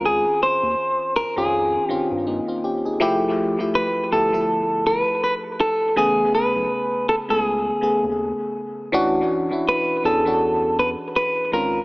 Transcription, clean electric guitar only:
0.06 0.42 G#4 medium
0.43 1.16 C5 loud
1.16 1.36 A#4 loud
1.38 1.86 G#4 medium
1.86 2.07 G4 medium
3.75 4.09 B4 loud
4.12 4.86 A4 loud
4.87 5.22 B4 loud
5.24 5.33 B4 loud
5.60 5.97 A4 loud
5.97 6.34 G#4 loud
6.35 7.09 B4 loud
7.09 7.15 A4 loud
7.30 8.04 G#4 medium
9.69 10.02 B4 medium
10.05 10.79 A4 medium
10.79 10.89 B4 loud
11.16 11.50 B4 medium
11.53 11.85 A#4 loud

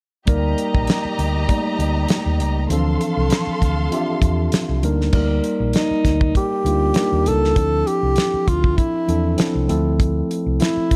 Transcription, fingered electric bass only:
0.27 0.53 D2 medium
0.74 0.86 A#1 medium
1.05 muted fingered electric bass stroke soft
1.19 1.44 D2 medium
1.79 2.04 D2 medium
2.26 2.40 D#2 medium
2.40 2.65 C#2 medium
2.70 2.95 D2 loud
3.17 3.29 C2 medium
3.47 muted fingered electric bass stroke soft
3.62 3.87 D2 medium
4.21 4.47 E2 medium
4.53 muted fingered electric bass stroke soft
4.69 4.81 C2 medium
4.83 5.08 D2 medium
5.13 5.39 D2 medium
5.60 5.72 A#1 medium
5.91 muted fingered electric bass stroke soft
6.05 6.30 D2 medium
6.65 6.91 D2 medium
7.12 7.28 D#2 medium
7.26 7.52 C#2 medium
7.56 7.82 D2 loud
8.03 8.15 C2 medium
8.34 muted fingered electric bass stroke soft
8.48 8.73 D2 medium
9.08 9.34 E2 medium
9.39 muted fingered electric bass stroke soft
9.55 9.67 C2 medium
9.70 10.21 D2 medium
10.46 10.58 C2 medium
10.77 muted fingered electric bass stroke soft
10.91 10.96 A1 medium

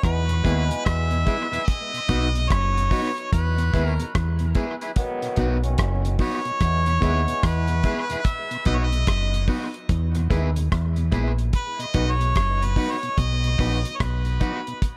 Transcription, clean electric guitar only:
0.30 muted clean electric guitar stroke soft
0.44 0.63 E4 loud
0.44 0.63 G#4 loud
0.44 0.64 B4 loud
1.27 1.45 E4 medium
1.27 1.46 G#4 medium
1.27 1.46 B4 medium
1.53 1.62 E4 soft
1.53 1.61 G#4 medium
1.53 1.61 B4 medium
2.09 2.27 D#4 medium
2.09 2.27 F#4 medium
2.09 2.28 B4 medium
2.91 3.09 D#4 medium
2.91 3.10 F#4 medium
2.91 3.10 B4 medium
3.59 muted clean electric guitar stroke soft
3.73 3.92 E4 loud
3.73 3.92 G#4 loud
3.73 3.92 B4 loud
4.55 4.74 E4 medium
4.55 4.74 G#4 medium
4.55 4.75 B4 medium
4.82 4.90 E4 soft
4.82 4.90 G#4 medium
4.82 4.90 B4 medium
5.38 5.56 D#4 medium
5.38 5.57 F#4 medium
5.38 5.57 B4 medium
6.20 6.38 D#4 medium
6.20 6.39 F#4 medium
6.20 6.39 B4 medium
6.87 muted clean electric guitar stroke soft
7.02 7.20 E4 loud
7.02 7.21 G#4 loud
7.02 7.21 B4 loud
7.85 8.03 E4 medium
7.85 8.03 G#4 medium
7.85 8.03 B4 medium
8.11 8.19 E4 medium
8.11 8.19 G#4 medium
8.11 8.19 B4 medium
8.66 8.84 D#4 medium
8.66 8.85 F#4 medium
8.66 8.85 B4 loud
9.48 9.66 D#4 medium
9.48 9.67 F#4 medium
9.48 9.67 B4 medium
10.15 muted clean electric guitar stroke soft
10.30 10.49 E4 medium
10.30 10.49 G#4 medium
10.30 10.49 B4 loud
11.12 11.30 E4 medium
11.12 11.31 G#4 medium
11.12 11.32 B4 medium
11.94 12.13 D#4 medium
11.94 12.13 F#4 medium
11.94 12.14 B4 medium
12.77 12.95 D#4 medium
12.77 12.96 F#4 medium
12.77 12.96 B4 medium
13.58 13.77 D#4 medium
13.58 13.78 F#4 medium
13.58 13.78 B4 medium
14.40 14.59 D#4 medium
14.40 14.60 F#4 medium
14.40 14.60 B4 medium

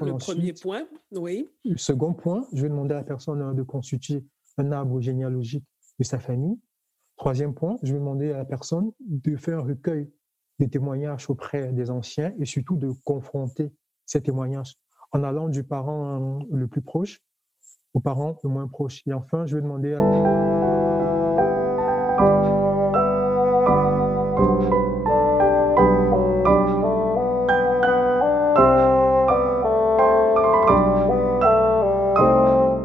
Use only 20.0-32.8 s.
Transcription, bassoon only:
20.00 21.40 E3 soft
21.38 22.20 B3 soft
22.21 22.97 G3 soft
22.95 24.81 B3 medium
25.09 25.74 D4 medium
25.77 26.15 B3 medium
26.13 26.49 F#3 soft
26.47 26.85 G3 soft
26.83 27.17 A3 soft
27.16 27.85 B3 medium
27.86 28.23 B3 medium
28.22 28.59 D4 medium
28.58 29.32 C4 medium
29.30 29.63 B3 medium
29.64 30.73 A3 medium
30.72 31.10 G3 medium
31.09 31.47 B3 medium
31.45 31.84 A3 medium
31.82 32.22 G3 medium
32.21 32.72 C4 medium

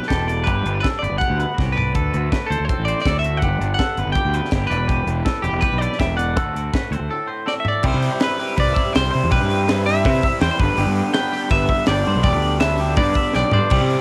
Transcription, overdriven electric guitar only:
7.83 8.21 C3 medium
7.83 8.21 G3 medium
7.83 8.23 C4 loud
7.83 8.22 E4 loud
8.21 8.56 C3 medium
8.21 8.39 G3 medium
8.21 8.38 C4 medium
8.21 8.37 E4 medium
8.38 8.58 G3 medium
8.38 8.57 C4 medium
8.38 8.59 E4 medium
8.57 8.93 C3 loud
8.57 8.94 G3 loud
8.57 8.94 C4 loud
8.57 8.95 E4 loud
8.94 9.30 C3 medium
8.94 9.14 G3 medium
8.94 9.12 C4 medium
8.94 9.12 E4 medium
9.13 9.32 G3 medium
9.13 9.32 C4 medium
9.13 9.32 E4 medium
9.31 9.66 C3 medium
9.31 9.67 G3 loud
9.31 9.67 C4 medium
9.31 9.69 E4 loud
9.67 10.03 C3 medium
9.67 9.88 G3 medium
9.67 9.86 C4 medium
9.67 9.86 E4 medium
9.86 10.05 G3 medium
9.86 10.04 C4 medium
9.86 10.06 E4 medium
10.04 10.39 C3 loud
10.04 10.41 G3 loud
10.04 10.41 C4 loud
10.04 10.43 E4 loud
10.40 10.58 C3 medium
10.40 10.61 G3 medium
10.40 10.59 C4 medium
10.40 10.60 E4 loud
10.60 10.77 G2 medium
10.60 10.78 D3 medium
10.60 10.79 G3 medium
10.60 10.79 B3 medium
10.60 10.80 D4 medium
10.77 11.50 G2 loud
10.77 11.14 D3 loud
10.77 11.15 G3 loud
10.77 11.16 B3 loud
10.77 11.17 D4 loud
11.15 11.51 D3 medium
11.15 11.35 G3 medium
11.15 11.34 B3 medium
11.15 11.33 D4 medium
11.33 11.52 G3 medium
11.33 11.52 B3 medium
11.33 11.52 D4 medium
11.51 12.06 G2 loud
11.51 11.84 D3 medium
11.51 11.87 G3 loud
11.51 11.87 B3 loud
11.51 11.86 D4 loud
11.85 12.21 D3 medium
11.85 12.07 G3 medium
11.85 12.06 B3 medium
11.85 12.03 D4 medium
12.04 12.23 G3 medium
12.04 12.24 B3 medium
12.04 12.23 D4 medium
12.22 12.79 G2 medium
12.22 12.57 D3 loud
12.22 12.59 G3 loud
12.22 12.60 B3 loud
12.22 12.59 D4 loud
12.58 12.94 D3 medium
12.58 12.78 G3 medium
12.58 12.78 B3 medium
12.58 12.76 D4 medium
12.77 12.95 G3 medium
12.77 12.97 B3 medium
12.77 12.96 D4 medium
12.95 13.52 G2 loud
12.95 13.31 D3 loud
12.95 13.33 G3 loud
12.95 13.33 B3 loud
12.95 13.33 D4 loud
13.32 13.69 D3 medium
13.32 13.54 G3 medium
13.32 13.53 B3 medium
13.32 13.52 D4 loud
13.53 13.71 G3 medium
13.53 13.71 B3 medium
13.53 13.70 D4 medium
13.70 14.01 C3 loud
13.70 14.01 G3 loud
13.70 14.01 C4 loud
13.70 14.01 E4 loud

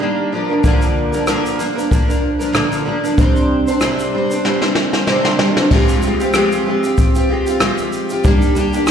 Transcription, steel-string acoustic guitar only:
0.00 0.32 D#3 medium
0.00 0.32 G3 medium
0.00 0.32 A#3 medium
0.00 0.32 D4 medium
0.00 0.32 G4 medium
0.32 0.49 F3 medium
0.32 0.49 A#3 medium
0.32 0.48 D4 medium
0.32 0.47 A#4 medium
0.48 0.63 F3 soft
0.48 0.63 A#3 medium
0.48 0.64 D4 soft
0.48 0.63 A#4 medium
0.64 1.13 A#2 medium
0.64 1.13 D3 medium
0.64 1.13 F3 medium
0.64 1.12 A#3 medium
0.64 1.12 D4 medium
0.64 1.11 A#4 medium
1.12 1.26 F3 soft
1.12 1.26 A#3 soft
1.12 1.27 D4 medium
1.12 1.27 A#4 medium
1.27 1.59 A#2 medium
1.27 1.59 D3 medium
1.27 1.57 F3 medium
1.27 1.57 A#3 medium
1.27 1.58 D4 medium
1.27 1.58 A#4 medium
1.58 1.76 F3 medium
1.58 1.76 A#3 medium
1.58 1.75 D4 medium
1.58 1.74 A#4 medium
1.75 1.90 F3 soft
1.75 1.90 A#3 soft
1.75 1.91 D4 soft
1.75 1.90 A#4 soft
1.91 2.08 F3 medium
1.91 2.08 A#3 medium
1.91 2.07 D4 medium
1.91 2.07 A#4 medium
2.08 2.40 F3 soft
2.08 2.39 A#3 soft
2.08 2.39 D4 soft
2.08 2.38 A#4 medium
2.39 2.52 F3 soft
2.39 2.52 A#3 soft
2.39 2.52 D4 soft
2.39 2.53 A#4 soft
2.52 2.85 A#2 medium
2.52 2.86 D3 medium
2.52 2.84 F3 medium
2.52 2.85 A#3 medium
2.52 2.85 D4 medium
2.52 2.86 A#4 medium
2.85 3.03 F3 medium
2.85 3.03 A#3 medium
2.85 3.02 D4 medium
2.85 3.02 A#4 medium
3.03 3.17 F3 soft
3.03 3.18 A#3 soft
3.03 3.17 D4 medium
3.03 3.18 A#4 medium
3.18 3.67 C3 medium
3.18 3.67 G3 medium
3.18 3.67 C4 medium
3.18 3.67 D4 medium
3.18 3.66 C5 medium
3.67 3.80 C4 soft
3.67 3.81 D4 soft
3.67 3.81 C5 medium
3.80 4.13 C3 medium
3.80 4.13 G3 medium
3.80 4.13 C4 medium
3.80 4.13 D4 medium
3.80 4.14 C5 medium
4.14 4.31 G3 medium
4.14 4.31 C4 medium
4.14 4.30 D4 medium
4.14 4.29 C5 medium
4.30 4.44 C4 soft
4.30 4.44 D4 soft
4.30 4.44 C5 medium
4.44 4.62 G3 medium
4.44 4.62 C4 medium
4.44 4.61 D4 medium
4.44 4.61 C5 medium
4.62 5.07 C4 soft
4.62 5.07 D4 soft
4.62 5.08 C5 medium
5.08 5.40 C3 medium
5.08 5.38 G3 medium
5.08 5.39 C4 medium
5.08 5.39 D4 medium
5.08 5.40 C5 medium
5.39 5.57 G3 medium
5.39 5.57 C4 medium
5.39 5.56 D4 medium
5.39 5.55 C5 medium
5.56 5.71 C4 soft
5.56 5.71 D4 medium
5.56 5.71 C5 medium
5.72 6.03 F3 medium
5.72 6.02 G#3 medium
5.72 6.02 C4 medium
5.72 6.03 F4 medium
5.72 6.04 G4 medium
6.03 6.21 G#3 medium
6.03 6.20 C4 medium
6.03 6.19 F4 medium
6.03 6.19 G4 medium
6.20 6.34 C4 soft
6.20 6.33 F4 medium
6.20 6.34 G4 medium
6.34 6.66 F3 medium
6.34 6.65 G#3 medium
6.34 6.66 C4 medium
6.34 6.66 F4 medium
6.34 6.67 G4 medium
6.66 6.84 G#3 medium
6.66 6.84 C4 medium
6.66 6.83 F4 medium
6.66 6.82 G4 medium
6.83 7.16 C4 soft
6.83 7.15 F4 soft
6.83 7.14 G4 medium
7.15 7.28 C4 soft
7.15 7.29 F4 soft
7.15 7.30 G4 medium
7.29 7.47 G#3 medium
7.29 7.47 C4 medium
7.29 7.47 F4 medium
7.29 7.45 G4 medium
7.46 7.60 C4 soft
7.46 7.61 F4 soft
7.46 7.61 G4 medium
7.60 8.10 F3 medium
7.60 8.10 G#3 medium
7.60 8.10 C4 medium
7.60 8.10 F4 medium
7.60 8.09 G4 medium
8.11 8.24 C4 soft
8.11 8.24 F4 medium
8.11 8.24 G4 medium
8.24 8.56 D#3 medium
8.24 8.54 G3 medium
8.24 8.54 A#3 medium
8.24 8.55 D4 medium
8.24 8.56 G4 medium
8.55 8.73 G3 medium
8.55 8.74 A#3 medium
8.55 8.73 D4 medium
8.55 8.72 G4 medium
8.73 8.87 A#3 soft
8.73 8.88 D4 soft
8.73 8.88 G4 medium

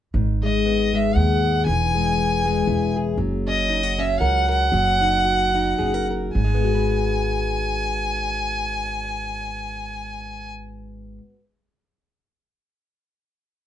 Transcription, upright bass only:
0.14 1.12 G#1 medium
1.16 1.64 D#2 medium
1.67 2.64 E1 medium
2.67 3.16 E1 medium
3.17 4.16 F#1 medium
4.20 4.70 C#2 medium
4.72 5.76 F#1 medium
5.79 6.32 F#1 medium
6.35 11.17 G#1 medium

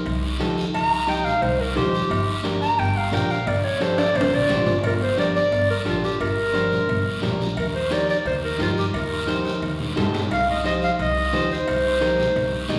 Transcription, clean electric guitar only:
0.40 0.64 D#4 medium
0.40 0.64 G4 medium
0.40 0.64 A4 medium
1.07 1.32 D#4 medium
1.07 1.32 G4 medium
1.07 1.32 D#5 medium
1.76 2.00 D#4 medium
1.76 2.00 G4 medium
1.76 2.01 C5 medium
2.44 2.68 D4 medium
2.44 2.69 G4 medium
2.44 2.69 A#4 medium
3.12 3.37 D4 medium
3.12 3.37 G4 medium
3.12 3.37 A#4 medium
3.80 4.05 D4 medium
3.80 4.05 G4 medium
3.80 4.05 A4 medium
4.49 4.73 D4 medium
4.49 4.74 G4 medium
4.49 4.74 C5 medium
5.18 5.42 D4 medium
5.18 5.42 G4 medium
5.18 5.42 A#4 medium
5.85 6.10 D4 medium
5.85 6.10 G4 medium
5.85 6.10 A4 medium
6.54 6.78 D4 medium
6.54 6.78 G4 medium
6.54 6.78 C5 medium
7.22 7.47 D4 medium
7.22 7.47 G4 medium
7.22 7.47 A#4 medium
7.91 8.15 D#4 medium
7.91 8.15 G4 medium
7.91 8.16 A#4 medium
8.59 8.83 D#4 medium
8.59 8.84 G4 medium
8.59 8.84 A#4 medium
9.27 9.52 D#4 medium
9.27 9.52 G4 medium
9.27 9.52 C5 medium
9.96 10.20 D#4 medium
9.96 10.21 G4 medium
9.96 10.21 A4 medium
10.64 10.89 D#4 medium
10.64 10.89 G4 medium
10.64 10.89 C5 medium
11.33 11.57 D#4 medium
11.33 11.58 G4 medium
11.33 11.58 C5 medium
12.01 12.25 D#4 medium
12.01 12.25 G4 medium
12.01 12.26 A#4 medium
12.69 12.79 D#4 medium
12.69 12.79 G4 medium
12.69 12.79 D#5 loud

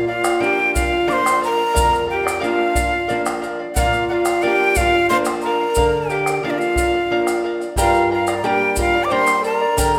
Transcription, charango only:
0.07 0.24 A#4 medium
0.07 0.25 D5 medium
0.07 0.23 F5 medium
0.24 0.39 D5 soft
0.24 0.40 F5 medium
0.40 0.73 A#4 medium
0.40 0.74 D5 medium
0.40 0.74 F5 medium
0.74 0.91 A#4 medium
0.74 0.92 D5 medium
0.74 0.90 F5 medium
0.92 1.06 D5 soft
0.92 1.07 F5 medium
1.07 1.40 A#4 medium
1.07 1.40 D5 medium
1.07 1.41 F5 medium
1.41 1.58 A#4 medium
1.41 1.58 D5 medium
1.41 1.56 F5 medium
1.58 1.73 D5 soft
1.58 1.73 F5 medium
1.74 2.06 A#4 medium
1.74 2.07 D5 medium
1.74 2.07 F5 loud
2.07 2.25 A#4 medium
2.07 2.23 D5 medium
2.07 2.22 F5 medium
2.23 2.39 D5 soft
2.23 2.40 F5 medium
2.40 2.73 A#4 medium
2.40 2.74 D5 medium
2.40 2.75 F5 loud
2.75 2.92 A#4 medium
2.75 2.91 D5 medium
2.75 2.90 F5 medium
2.91 3.07 D5 soft
2.91 3.08 F5 medium
3.08 3.41 A#4 medium
3.08 3.41 D5 medium
3.08 3.42 F5 loud
3.42 3.59 A#4 medium
3.42 3.59 D5 medium
3.42 3.58 F5 medium
3.59 3.75 D5 soft
3.59 3.76 F5 medium
3.76 4.09 A#4 medium
3.76 4.10 D5 loud
3.76 4.10 F5 loud
4.10 4.27 A#4 medium
4.10 4.26 D5 medium
4.10 4.24 F5 medium
4.26 4.42 D5 soft
4.26 4.42 F5 medium
4.42 4.75 A#4 medium
4.42 4.76 D5 medium
4.42 4.76 F5 loud
4.76 4.93 A#4 medium
4.76 4.94 D5 medium
4.76 4.92 F5 medium
4.93 5.09 D5 soft
4.93 5.10 F5 medium
5.10 5.43 A#4 medium
5.10 5.44 D5 medium
5.10 5.44 F5 medium
5.44 5.61 A#4 medium
5.44 5.61 D5 medium
5.44 5.59 F5 medium
5.61 5.76 D5 soft
5.61 5.77 F5 medium
5.76 6.08 A#4 medium
5.76 6.09 D5 medium
5.76 6.10 F5 loud
6.10 6.27 A#4 medium
6.10 6.27 D5 medium
6.10 6.26 F5 medium
6.27 6.43 D5 soft
6.27 6.43 F5 medium
6.43 6.76 A#4 medium
6.43 6.77 D5 medium
6.43 6.78 F5 loud
6.78 6.94 A#4 medium
6.78 6.94 D5 medium
6.78 6.93 F5 medium
6.94 7.11 D5 soft
6.94 7.11 F5 medium
7.12 7.43 A#4 medium
7.12 7.44 D5 medium
7.12 7.45 F5 medium
7.44 7.61 A#4 medium
7.44 7.61 D5 medium
7.44 7.59 F5 medium
7.60 7.77 D5 soft
7.60 7.77 F5 medium
7.77 8.11 G4 medium
7.77 8.10 A#4 medium
7.77 8.11 D5 medium
7.77 8.10 G5 medium
7.77 8.11 A#5 loud
8.11 8.28 A#4 medium
8.11 8.27 D5 medium
8.11 8.28 G5 soft
8.11 8.27 A#5 medium
8.28 8.43 A#4 soft
8.28 8.43 D5 medium
8.28 8.44 A#5 medium
8.44 8.78 G4 medium
8.44 8.77 A#4 medium
8.44 8.78 D5 medium
8.44 8.77 G5 medium
8.44 8.78 A#5 loud
8.78 8.94 A#4 medium
8.78 8.94 D5 medium
8.78 8.95 G5 medium
8.78 8.93 A#5 medium
8.94 9.10 A#4 soft
8.94 9.11 D5 medium
8.94 9.11 A#5 medium
9.11 9.45 G4 medium
9.11 9.43 A#4 medium
9.11 9.43 D5 medium
9.11 9.42 G5 medium
9.11 9.43 A#5 medium
9.43 9.60 A#4 medium
9.43 9.60 D5 medium
9.43 9.61 G5 medium
9.43 9.59 A#5 medium
9.60 9.77 A#4 soft
9.60 9.77 D5 medium
9.60 9.77 A#5 medium
9.78 9.99 G4 medium
9.78 9.99 A#4 medium
9.78 9.99 D5 medium
9.78 9.99 G5 medium
9.78 9.99 A#5 loud

